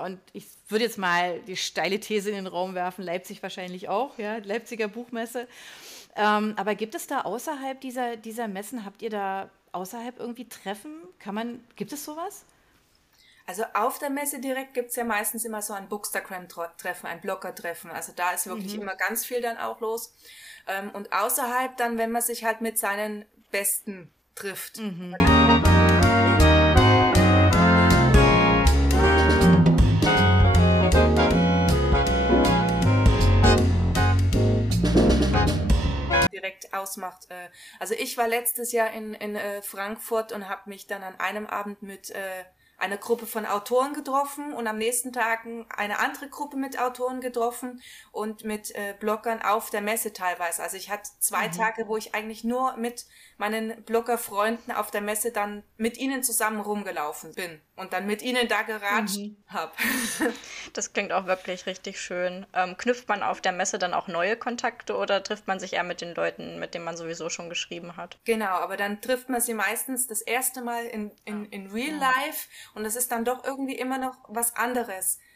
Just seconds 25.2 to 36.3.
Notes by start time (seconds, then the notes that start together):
Already playing: G3 C#4 D#4 A#4
25.23 D#2 C#3 G3 A#3 G4 C#5 D#5 A#5, ride
25.47 C#3 G3 A#3 G4 C#5 D#5 A#5
25.61 F2 G3 A#3 C#4 D#4 G4 A#4 D#5, hi-hat pedal, ride
25.89 ride
25.98 A#3 C#4 D#4 F4 A#4 C#5 F5
26.02 G2, ride
26.25 G3 C#4 D#4 A#4
26.36 D#2 G3 A#3 C#4 D#4 G4 A#4 D#5, hi-hat pedal, ride
26.75 G#2 C4 D#4 F#4 G#4 C5 F#5, ride
27.01 muted upright bass stroke
27.11 F#2 F#3 C4 D#4 F#4 G#4 D#5, hi-hat pedal, ride
27.50 F2 A3 C4 D#4 F4 A4 C5 F5, ride
27.76 F3 C4 D#4 A4
27.90 C2, snare, hi-hat pedal, ride
28.11 C#3 F3 G#3 A#3 C#4 F4 G#4 A#4 C#5 G#5, kick, crash
28.28 A#1
28.65 C#2, hi-hat pedal, ride
28.90 A#3 C#4 D#4 G4 A#4 C#5 G5, ride
29.02 D#2 D#3 A#3 C#4 G4
29.17 snare
29.28 snare
29.41 F2 D#3 A#3 C#4 G4, hi-hat pedal
29.53 high tom
29.64 muted upright bass stroke, high tom
29.78 G#2, kick, crash
30.02 D#4 C5 F#5, muted upright bass stroke, snare, ride
30.06 G#4
30.15 F#2, hi-hat pedal
30.40 C#4 A#4 F5, kick
30.44 F#4
30.53 F2 F#4 D#5, ride
30.58 C4 G#4
30.80 A#3 D#4 F#4 C#5
30.92 D#2 G#3 A#3 C4 D#4 F#4 G#4 C5, hi-hat pedal, ride
31.16 F#3 C4 D#4 G#4 A#4 B4 C#5 F5, ride
31.30 F2 G#3 C#4 F4 B4, ride
31.68 C#2 F3 B3 C#4 G#4, hi-hat pedal, ride
31.92 G#3 C#4 F4 G#4 B4 C#5 F5, kick
32.06 B1, ride
32.29 G#3 B3 C#4 D#4 F4
32.44 A#1 G#4 B4 C#5 F5, hi-hat pedal, ride
32.68 ride
32.81 G#1 F#3 C4 D#4 A#4, ride
33.06 F#3 C4 D#4 G#4, kick, crash
33.19 F#1, hi-hat pedal
33.43 G#3 A#3 C4 D#4 F#4 G#4 C5 D#5 F#5, kick, ride
33.58 F1, ride
33.95 F#1 G#4 C5 D#5 F#5, hi-hat pedal, ride
34.19 ride
34.32 G#1 G#3 A#3 C4 D#4 F#4, ride
34.70 A#1, hi-hat pedal
34.83 snare
34.95 G#3 A#3 C4 D#4 F4, snare
35.07 C2, snare
35.20 snare
35.33 G#4 C5 D#5 F#5, floor tom
35.45 D#2, snare, hi-hat pedal
35.69 kick, crash
35.83 C#2
36.11 F4 B4 C#5 G#5
36.22 F#2, hi-hat pedal, ride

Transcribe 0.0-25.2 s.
Und ich würde jetzt mal die steile These in den Raum werfen, Leipzig wahrscheinlich auch, ja, Leipziger Buchmesse. Ähm, aber gibt es da außerhalb dieser, dieser Messen, habt ihr da außerhalb irgendwie Treffen? Kann man, gibt es sowas? Also auf der Messe direkt gibt's ja meistens immer so ein Bookstagram-Treffen, ein Blogger-Treffen. Also da ist wirklich mhm. immer ganz viel dann auch los. Ähm, und außerhalb dann, wenn man sich halt mit seinen Besten trifft, mhm.